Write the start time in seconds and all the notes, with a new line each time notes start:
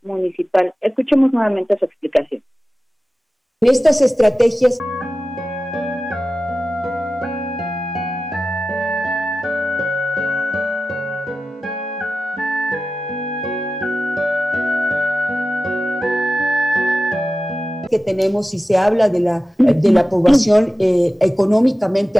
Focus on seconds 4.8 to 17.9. Already playing: F2 B3 C#4 B4 C#5
5.01 B3 C#4 G#5
5.37 F3 C#5
5.73 B3 C#4 D5
6.10 F2 C#5 F5
6.48 B3
6.84 B3 C#4 B4
7.21 B3 C#4 C#5 G#5
7.59 F3 F5
7.95 B3 C#4 F#5
8.32 F#2 E5 A5
8.69 A3 D5
9.05 A3 C#4 E5
9.43 A3 C#4 D5 F#5
9.79 C#3 C#5
10.17 A3 C#4 C#5
10.53 A3 D5
10.89 C#3 C#5
11.27 A3 C#4 B4
11.63 A3 C#4 C#5 G#5
12.00 A3 F#5
12.36 A3 C#4 A5
12.71 D3 B4 G#5
13.09 B3
13.44 B3 F#4 C#5
13.81 B3 F#4 F#5
14.17 D4 D5
14.54 B3 F#4 E5
14.91 D3 D5
15.28 B3
15.64 B3 F#4 C#5
16.02 B3 F#4 B4 A5
16.39 D4
16.75 B3 F#4 C#5
17.12 E3 D5 G#5
17.49 B3
17.83 G#4 E5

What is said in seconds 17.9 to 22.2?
que tenemos, y se habla de la, de la población eh, económicamente